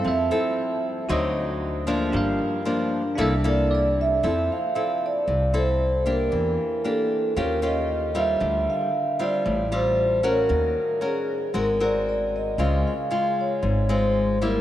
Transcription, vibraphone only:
X:1
M:4/4
L:1/8
Q:1/4=115
K:F
V:1 name="Vibraphone"
e3 z4 z | z4 z d d e- | e f2 d2 c2 B- | B2 A2 B _e2 =e- |
e f2 d2 c2 B- | B2 _A2 B d d _e- | _e f2 _d2 c2 B |]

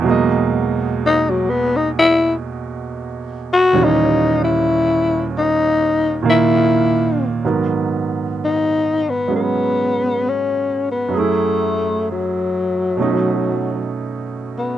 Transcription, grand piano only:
X:1
M:4/4
L:1/8
Q:"Swing" 1/4=65
K:G#m
V:1 name="Grand piano" clef=bass
[E,,B,,F,G,A,d]8 | [D,,A,,E,=G,C]4- [D,,A,,E,G,C] [A,,D,A,]3 | [G,,D,F,B,A]4 [F,G,B,C]4 | [F,,F,=A,EG]4 [B,,F,A,CD]4 |]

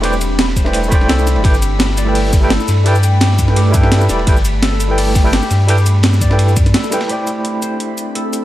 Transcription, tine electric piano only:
X:1
M:4/4
L:1/16
Q:"Swing 16ths" 1/4=170
K:Gmix
V:1 name="Tine electric piano"
[A,EBcdg] z6 [A,EBcdg]3 [A,Ecdgb]6 | [G,EABg] z6 [G,EABg]4 [G,EABg] z4 | [G,EABg] z6 [G,EABg]3 [G,EABg]6 | [G,EABg] z6 [G,EABg]4 [G,EABg] z4 |
[G,EABg] z6 [G,EABg]3 z4 [G,EABg]2 | [A,Ecdgb]16 |]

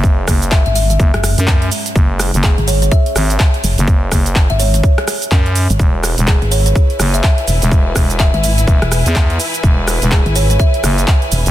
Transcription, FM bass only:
X:1
M:4/4
L:1/16
Q:"Swing 16ths" 1/4=125
K:Emix
V:1 name="FM bass" clef=bass
F,,,2 F,,,3 z3 F,,, z2 F,,3 z2 | F,,,3 F,,,2 z4 z G,,,2 z3 F,,,- | F,,,2 F,,,3 z6 z F,,3 z | E,,,3 E,,,2 z4 z F,,,2 z3 E,,,- |
E,,,2 E,,,3 z3 E,,, z2 E,,3 z2 | E,,,3 E,,,2 z4 z F,,,2 z3 E,,, |]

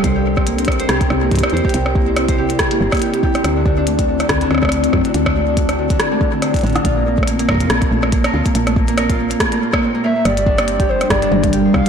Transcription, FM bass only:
X:1
M:4/4
L:1/8
Q:"Swing 16ths" 1/4=141
K:Gdor
V:1 name="FM bass" clef=bass
C,,4 C,, C,,2 E,, | C,,4 z G,,, z2 | D,,4 D,, D,,2 ^F,, | D,,4 z3 A,,, |
B,,,4 B,,, B,,,2 D,, | B,,,4 z4 | G,,,4 G,,, G,,,2 C,, |]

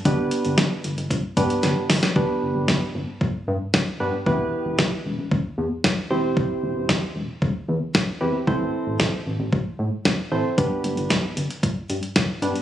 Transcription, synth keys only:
X:1
M:4/4
L:1/8
Q:1/4=114
K:G
V:1 name="Synth keys"
[B,DGB]2 z3 [B,DGB]2 z | [B,DGB]2 z4 z [B,DGB] | [B,EGB]2 z4 z [CEGc]- | [CEGc]2 z4 z [CEGB] |
[CEAc]2 z4 z [CEAc] | [B,DGB]2 z4 z [B,DGB] |]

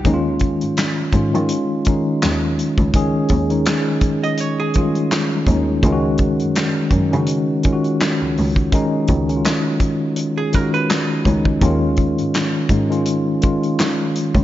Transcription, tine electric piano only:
X:1
M:4/4
L:1/16
Q:"Swing 16ths" 1/4=83
K:Ebm
V:1 name="Tine electric piano"
[E,A,DEF]4- [E,A,DEF] z [E,A,DF] [E,A,DF]2 z [E,A,DE]4- [E,A,DE] z | [E,A,DA]2 z [E,A,DE]4- [E,A,DE] z2 [E,=G,A,DF]3 z [E,A,DE]2 | [E,A,DFG]4- [E,A,DFG] z [E,A,DE] [E,A,DG]2 z [E,A,DFG]4- [E,A,DFG] z | [E,A,DE]2 z [E,A,DEF]4- [E,A,DEF] z2 [E,A,DFG]3 z [E,A,DE]2 |
[E,A,DF]4- [E,A,DF] z [E,A,DE] [E,A,DF]2 z [E,A,DF]4- [E,A,DF] z |]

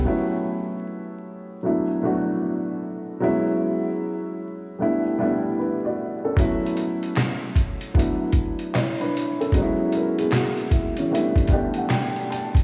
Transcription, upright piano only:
X:1
M:4/4
L:1/16
Q:"Swing 16ths" 1/4=76
K:Bm
V:1 name="Upright piano"
G z12 z3 | z12 [DB] [Fd]2 [CA]- | [CA] z8 z3 [Ec] [DB]2 [CA]- | [CA] z [C^A] [B,^G] [^A,F]2 [^G,E] [E,C]2 z d f =g2 =a2 |]
V:2 name="Upright piano"
[F,A,B,CE]8 [F,A,B,DE]2 [F,A,B,DF]6 | [F,^G,B,CE]8 [=G,A,B,DE]2 [G,A,B,DE]6 | [F,A,B,CE]8 [F,A,B,DE]2 z6 | [F,^G,B,C^DE]2 z6 [=G,A,B,=DE]2 [G,A,B,DG]6 |]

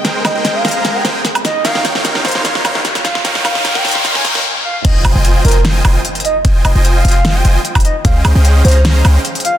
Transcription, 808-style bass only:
X:1
M:4/4
L:1/16
Q:1/4=150
K:Fm
V:1 name="808-style bass" clef=bass
A,,,2 A,,, A,,,3 A,,,4 A,,, z4 z | z16 | z16 | F,,,2 F,,, F,,,3 F,,,4 F,,, z4 z |
F,,,2 F,,, F,,,3 F,,,4 F,,, z4 z | D,,2 D,, D,,3 D,,4 D,, z4 z |]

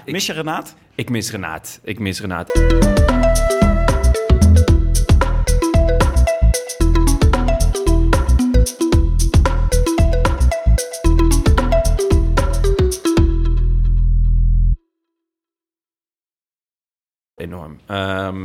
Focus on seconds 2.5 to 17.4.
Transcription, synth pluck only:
X:1
M:4/4
L:1/16
Q:"Swing 16ths" 1/4=113
K:Edor
V:1 name="Synth pluck"
E E D A B, e z G E z G z A F z B | E z4 z B E e B z2 e z B2 | E E C A B, e z G E4 B, B z E | E z4 z B E e B z2 e z B2 |
E E C A B, e z G E z c z G F z E | E2 z12 z2 | z16 |]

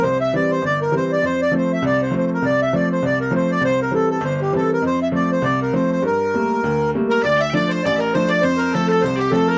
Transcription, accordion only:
X:1
M:4/4
L:1/16
Q:"Swing" 1/4=200
K:F
V:1 name="Accordion"
c2 e2 d2 c2 d2 B2 c2 d2 | c2 d2 c2 e2 d2 c2 c3/2 c/2 B2 | d2 e2 d2 c2 d2 B2 c2 d2 | c2 B2 A2 A2 c2 G2 A2 B2 |
c2 e2 d2 c2 d2 B2 c2 c2 | B12 z2 B2 | d2 e2 d2 c2 d2 B2 c2 d2 | c2 B2 A2 A2 c2 G2 A2 B2 |]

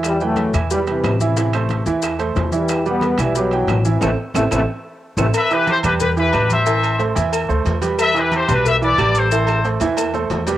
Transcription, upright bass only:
X:1
M:4/4
L:1/8
Q:1/4=181
K:Em
V:1 name="Upright bass" clef=bass
E,,3 E,,3 A,,,2- | A,,,3 E,,3 E,,2- | E,,3 B,,,3 A,,,2 | A,,, z A,,, A,,, z3 A,,, |
z3 E,,3 A,,,2- | A,,,3 E,,2 D,, E,,2- | E,,3 B,,,3 A,,,2- | A,,,3 E,,3 E,,2 |]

